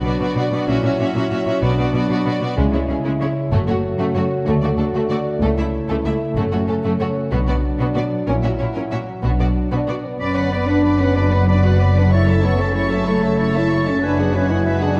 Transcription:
Already playing: B2 F#3 D4
0.04 B2 B3 F#4 D5
0.20 B2 B3 F#4 B4 D5
0.36 B2 B3 F#4 D5
0.52 B2 B3 F#4 D5
0.68 A#1 A#2 C#4 E4 F#4 E5
0.84 A#2 A#3 C#4 F#4 E5
0.99 A#2 C#4 F#4 E5
1.15 A#2 C#4 F#4 C#5 E5
1.30 A#2 C#4 F#4 E5
1.47 A#2 C#4 F#4 E5
1.62 B1 B2 B3 D4 F#4 D5
1.78 B2 F#3 B3 F#4 D5
1.94 B2 B3 F#4 D5
2.10 B2 B3 F#4 B4 D5
2.25 B2 B3 F#4 D5
2.42 B2 B3 F#4 D5
2.57 C#2 C#3 G#3 E4
2.73 C#3 G#3 C#4 E4 C#5
2.89 C#3 G#3 C#4 E4 G#4
3.05 C#3 G#3 E4 G#4
3.21 C#3 G#3 E4 C#5
3.37 E4
3.52 F#1 F#2 A3 F#4
3.67 F#2 C#3 A3 F#4 C#5
3.84 F#4
3.98 F#2 A3 F#4 A4
4.15 F#2 A3 F#4 C#5
4.32 F#4
4.46 D2 D3 A3 F#4
4.62 D2 A3 D4 F#4 D5
4.78 D2 A3 D4 F#4 A4
4.94 D2 A3 F#4 A4
5.10 D2 A3 F#4 D5
5.27 F#4
5.42 C#2 C#3 A3 E4 A4
5.57 C#2 A3 C#4 E4 E5
5.74 E4
5.88 C#2 A3 A4
6.05 C#2 A3 E4 E5
6.21 E4
6.37 F#1 F#2 A3 C#4 F#4
6.52 F#2 C#3 A3 F#4 C#5
6.68 F#2 A3 C#4 F#4 A4
6.84 F#2 A3 F#4 A4
7.00 F#2 A3 F#4 C#5
7.16 F#4
7.31 B1 B2 F#3 B3 D4 F#4
7.48 B2 B3 F#4 D5
7.64 F#4
7.79 B2 B3 F#4 D5
7.95 B2 B3 F#4 D5
8.12 F#3
8.27 A#1 A#2 C#4 E4 A#4
8.43 A#2 E3 C#4 F#4 E5
8.59 A#2 C#4 E4 F#4 C#5
8.74 A#2 C#4 A#4 E5
8.91 A#2 C#4 F#4 E5
9.08 F#3
9.23 B1 B2 B3 D4 F#4
9.39 B2 B3 F#4 D5
9.57 F#4
9.72 B2 B3 D4 F#4 D5
9.88 B2 B3 F#4 D5
10.05 F#3 B3
10.20 F#1 F#2 F#3 B3 C#4 B4 D5 B5
10.36 D3 B4 D5 F#5 B5
10.51 B3 F#4 B4 D5 B5
10.67 D4 B4 D5 F#5 B5
10.83 F#3 B4 D5 B5
10.99 D3 C#4 B4 D5 F#5 B5
11.15 F#2 D4 B4 D5 B5
11.32 F#3 B4 D5 F#5 B5
11.47 D4 F#4 B4 D5 B5
11.63 F#4 B4 D5 F#5 B5
11.79 F#3 B4 D5 B5
11.95 D3 D4 B4 D5 F#5 B5
12.11 F#2 C#3 A3 E4 C#5 A5 C#6
12.27 C#3 A4 C#5 E5 A5
12.43 B3 E4 C#5 A5 C#6
12.59 C#4 A4 C#5 E5 A5
12.75 A3 E4 C#5 A5 C#6
12.91 C#3 C#4 A4 C#5 E5 A5
13.07 F#2 A3 E4 C#5 A5 C#6
13.22 A3 A4 C#5 E5 A5
13.38 E4 C#5 A5 C#6
13.53 E4 A4 C#5 E5 A5
13.70 A3 E4 C#5 A5 C#6
13.86 C#3 C#4 A4 C#5 E5 A5
14.01 F#1 F#2 F#3 G#3 D4 F#4 B4 E5 G#5
14.18 F#3 F#4 G#4 B4 F#5 G#5
14.33 C#4 F#4 B4 E5 G#5
14.48 E4 F#4 G#4 B4 F#5 G#5
14.65 G#3 F#4 B4 E5 G#5
14.80 F#3 D4 F#4 G#4 B4 F#5 G#5
14.96 B4 E5

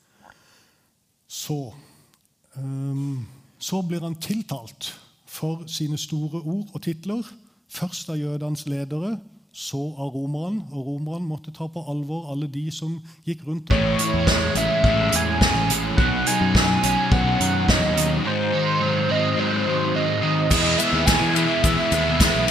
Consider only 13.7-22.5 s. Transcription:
13.71 A1 A2 E3 A3 C#5, kick
13.99 A2 E3 E4, closed hi-hat
14.14 E2
14.27 A2 E3 G#3, kick, snare
14.55 A1 A2 E3 C#4 E5, closed hi-hat
14.84 A1 A2 E3 G#3 A3, kick
15.12 E2 A2 E3 G#5, closed hi-hat
15.41 A2 E3 C#4, kick, snare
15.55 A1
15.70 A2 E3, closed hi-hat
15.97 B1 B2 F#3 B3 D#4 F#4 C#5 F#5, kick
16.26 B2 F#3 D#4 G#5, closed hi-hat
16.41 F#2
16.55 B2 F#3, kick, snare
16.83 B1 B2 F#3 C#4, closed hi-hat
17.11 B1 B2 F#3 B3 F#5, kick
17.40 F#2 B2 D#3 F#3, closed hi-hat
17.68 B2 F#3 C#4 D#5, kick, snare
17.82 D#2
17.96 B2 D#3 F#3, closed hi-hat
18.24 G#2 D#3 G#3 F#4 C5
18.53 G#2 D#3 D#4
18.81 G#2 D#3 F#3
19.09 G#2 D#3 C4 D#5
19.36 G#2 D#3 F#3 G#3 C5
19.66 G#2 D#3
19.94 G#2 D#3 C4 D#5
20.22 G#2 D#3
20.50 E2 B2 E3 G#3 B3 E4 G#4 B4 D#5 B5, kick, crash, shaker
20.78 E2 B2 E3 G#3 B3 E4 E5, ride, shaker
20.93 D#2
21.06 E2 B2 E3 G#3 B3 E4 G#5, kick, snare, ride, shaker
21.21 E3
21.34 E2 B2 E3 G#3 B3 E4 E5, ride, shaker
21.63 E2 B2 E3 G#3 B3 E4 E5, kick, ride, shaker
21.92 D#2 E2 B2 E3 G#3 B3 E4, ride, shaker
22.20 E2 B2 E3 G#3 B3 E4, kick, snare, ride, shaker
22.35 B1

